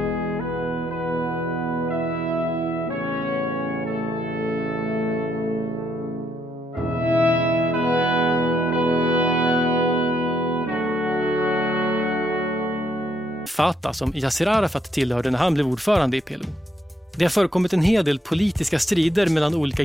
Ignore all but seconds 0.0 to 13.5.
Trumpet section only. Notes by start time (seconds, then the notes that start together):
Already playing: G#4
0.40 B4
0.89 B4
1.90 E5
2.89 C#5
3.85 A4
6.76 E5
7.73 B4
8.71 B4
10.66 F#4